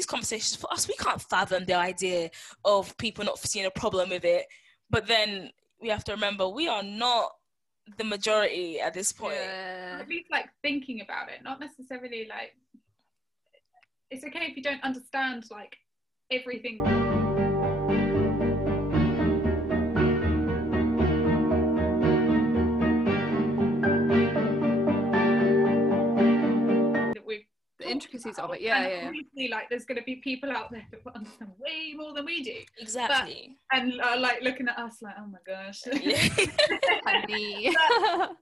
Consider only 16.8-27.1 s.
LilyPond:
<<
  \new Staff \with { instrumentName = "Felt piano" } { \time 4/4 \key g \minor \tempo 4 = 116 d'''2~ d'''8 r4. | r2 ges'''2~ | ges'''4 r2. | r4. g'''2~ g'''8 |
<a'' a'''>2. r8 bes'''8 | }
  \new Staff \with { instrumentName = "Ambient pad" } { \time 4/4 \key g \minor <g d' g' bes'>1 | <bes ees' ges' bes'>1~ | <bes ees' ges' bes'>1 | <bes d' g' bes'>1~ |
<bes d' g' bes'>1 | }
  \new Staff \with { instrumentName = "Synth arpeggio sound" } { \time 4/4 \key g \minor g8 g'8 g'8 g'8 g8 d'8 d'8 d'8 | ees8 ees'8 ees'8 ees'8 ees8 bes8 bes8 bes8 | ees8 ees'8 ees'8 ees'8 ees8 bes8 bes8 bes8 | g8 g'8 g'8 g'8 g8 d'8 d'8 d'8 |
g8 g'8 g'8 g'8 g8 d'8 d'8 d'8 | }
  \new Staff \with { instrumentName = "Viola section" } { \time 4/4 \key g \minor <bes g'>8 <a fis'>8 <bes g'>8 <g d'>8 <bes g'>8 <a fis'>8 <bes g'>8 <g d'>8 | <bes ges'>8 <a ees'>8 <bes ges'>8 <ges ees'>8 <bes ges'>8 <a ees'>8 <bes ges'>8 <ges ees'>8 | <bes ges'>8 <a ees'>8 <bes ges'>8 <ges ees'>8 <bes ges'>8 <a ees'>8 <bes ges'>8 <ges ees'>8 | <bes g'>8 <a fis'>8 <bes g'>8 <g d'>8 <bes g'>8 <a fis'>8 <bes g'>8 <g d'>8 |
<bes g'>8 <a fis'>8 <bes g'>8 <g d'>8 <bes g'>8 <a fis'>8 <bes g'>8 <g d'>8 | }
  \new Staff \with { instrumentName = "Cello section" } { \clef bass \time 4/4 \key g \minor g,8 g,8 g,8 g,8 g,8 g,8 g,8 g,8 | ees,8 ees,8 ees,8 ees,8 ees,8 ees,8 ees,8 ees,8 | ees,8 ees,8 ees,8 ees,8 ees,8 ees,8 ees,8 ees,8 | g,8 g,8 g,8 g,8 g,8 g,8 g,8 g,8 |
g,8 g,8 g,8 g,8 g,8 g,8 g,8 g,8 | }
  \new Staff \with { instrumentName = "Sub bass" } { \clef bass \time 4/4 \key g \minor g,,1 | ees,,1~ | ees,,1 | g,,1~ |
g,,1 | }
>>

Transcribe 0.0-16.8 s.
conversations for us we can't fathom the idea of people not seeing a problem with it. But then we have to remember we are not the majority at this point. Yeah. At least like thinking about it, not necessarily like it's okay if you don't understand like everything